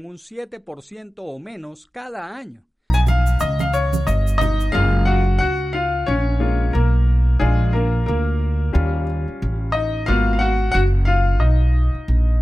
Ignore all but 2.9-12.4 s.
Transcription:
Already playing: upright bass B1, upright piano F3 B3 D#4
2.93 upright piano G#5, shaker
3.07 upright piano F5, high conga, low conga, shaker
3.26 shaker
3.40 upright bass C#2, upright piano D#5, high conga, shaker
3.59 upright piano F5, high conga, shaker
3.74 upright piano C#5, shaker
3.93 high conga, shaker
4.07 upright bass G1, upright piano D#5, shaker
4.27 shaker
4.38 upright piano D#4 D#5, low conga, shaker
4.60 shaker
4.72 upright bass F#1, upright piano G#3 A#3 F4 F5
5.05 upright piano F#4 F#5
5.39 upright bass C#2, upright piano F#4 F#5
5.73 upright piano F4 F5
6.07 upright bass A#1, upright piano C#4 C#5
6.40 upright piano G#3 A#3 F4
6.73 upright bass B1, upright piano A#3 A#4
7.40 upright bass A#1, upright piano G#3 D4 F4 G#4
7.73 upright piano A#3 A#4
8.06 upright bass D2, upright piano A#3 A#4
8.73 upright bass D#2, upright piano G3 C#4 F4
9.28 muted upright bass stroke
9.42 upright bass A1
9.72 upright piano D#4 D#5
10.06 upright bass G#1, upright piano A#3 B3 F4 F#4 F5
10.33 upright piano F5
10.39 upright piano F#4 F#5
10.72 upright bass F#1, upright piano F#4 F#5
11.05 upright piano F4 F5
11.40 upright bass B1, upright piano D#4 D#5
11.95 muted upright bass stroke
12.08 upright bass A#1

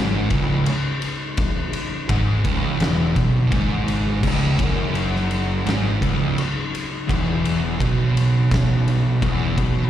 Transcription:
Already playing: fingered electric bass G#1, distorted electric guitar G#2, string machine C#3 G#3 D#4
0.30 fingered electric bass C#1, distorted electric guitar C#2, kick, ride
0.66 ride
1.02 ride
1.37 string machine F#3, kick, ride
1.73 ride
2.09 fingered electric bass G#1, distorted electric guitar G#2, kick, ride
2.45 fingered electric bass C#1, distorted electric guitar C#2, kick, ride
2.80 fingered electric bass E1, distorted electric guitar E2, snare, ride
3.15 fingered electric bass B1, distorted electric guitar B2, kick, ride
3.51 fingered electric bass G#1, distorted electric guitar G#2, kick, ride
3.88 ride
4.22 fingered electric bass C#1, distorted electric guitar C#2, kick, crash
4.59 fingered electric bass F#1, distorted electric guitar F#2, kick, ride
4.95 ride
5.16 snare
5.31 ride
5.65 fingered electric bass G#1, distorted electric guitar G#2, snare, ride
6.01 fingered electric bass C#1, distorted electric guitar C#2, kick, ride
6.38 ride
6.75 ride
7.07 fingered electric bass E1, distorted electric guitar E2, kick, ride
7.45 ride
7.79 fingered electric bass B1, distorted electric guitar B2, kick, ride
8.17 ride
8.51 kick, snare, ride
8.88 ride
9.21 fingered electric bass E1, distorted electric guitar E2, kick, ride
9.57 fingered electric bass B1, distorted electric guitar B2, kick, ride

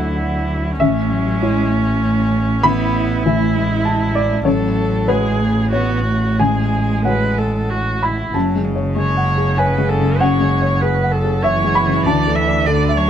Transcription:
Already playing: double bass D2, upright piano D2 A3 F#4 D5 E5 F#5, cello F#3, viola E4
0.79 double bass A1, upright piano A1 E5, cello A3, viola C#4
1.10 cello F#3
1.40 cello G#3, upright piano C#4 E4 C#5
1.71 cello A3
2.63 upright piano A1 B5, cello B3, viola E4
3.24 upright piano E3 E4 E5, cello A3, viola E4
3.56 cello G#3
3.85 upright piano A5
4.15 upright piano D5
4.45 upright piano A1 C#5, double bass A1, cello F#3, viola A4
5.07 cello G#3, upright piano F#4 G#4 B4 C#5, viola G#4
5.40 cello A3
5.72 cello B3, viola F#4, upright piano C#5
6.06 cello A3
6.39 upright piano A1 G#5, cello G#3, viola G#4
7.05 upright piano G#3 F#4 C#5 F#5, viola B4
7.38 viola A4
7.70 viola F#4
8.03 viola E4, upright piano B5
8.34 double bass F#1, upright piano F#2 A5, cello F#3
8.56 upright piano G#3
8.65 cello C#3
8.76 upright piano C#5
8.96 upright piano G#3, viola C#5
9.17 upright piano F#5
9.37 upright piano G#4
9.58 viola B4, upright piano C#5 G#5
9.78 upright piano G#3
9.89 viola A4
9.99 upright piano C#3
10.20 upright piano F#2 F#5, viola C#5
10.40 upright piano G#3
10.62 upright piano C#5
10.81 upright piano G#4, viola B4
11.04 upright piano F#5
11.12 viola A4
11.24 upright piano G#4
11.43 cello E3, viola C#5, upright piano C#5 E5
11.64 upright piano G#3
11.75 upright piano B5
11.86 upright piano C#3
12.05 double bass D2, upright piano D2 A5, viola D5
12.27 upright piano A3
12.35 viola E5
12.48 upright piano D5
12.66 cello D3, upright piano A4, viola D5
12.89 upright piano E5
12.97 cello F#3, viola C#5

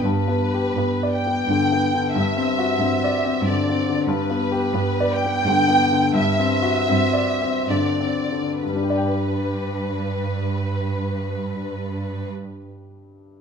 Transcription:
0.04 cello section G2, grand piano G2, violin section B4
0.28 grand piano B3
0.54 grand piano G4
0.76 cello section G2, grand piano B3
1.03 grand piano D5
1.13 violin section G5
1.26 grand piano B3
1.47 cello section G2, grand piano D3
1.72 grand piano B3
1.94 grand piano D3
2.14 cello section G2, grand piano G2, violin section E5
2.37 grand piano C4
2.58 grand piano F#4
2.79 cello section G2, grand piano C4
3.04 grand piano D5
3.25 grand piano C4
3.44 cello section G2, grand piano D3, violin section D5
3.69 grand piano C4
3.89 grand piano D3
4.06 cello section G2, grand piano G2, violin section B4
4.30 grand piano B3
4.52 grand piano G4
4.74 cello section G2, grand piano B3
5.00 grand piano D5
5.13 violin section G5
5.25 grand piano B3
5.47 cello section G2, grand piano D3
5.68 grand piano B3
5.92 grand piano D3
6.14 grand piano G2, cello section G2, violin section E5
6.39 grand piano C4
6.62 grand piano F#4
6.88 cello section G2, grand piano C4
7.13 grand piano D5
7.42 grand piano C4
7.70 cello section G2, grand piano D3, violin section D5
8.00 grand piano C4
8.32 grand piano D3
8.61 cello section G2, grand piano G2, violin section B4
8.69 grand piano G3
8.76 grand piano D4
8.83 grand piano G4
8.90 grand piano D5
8.97 grand piano G5

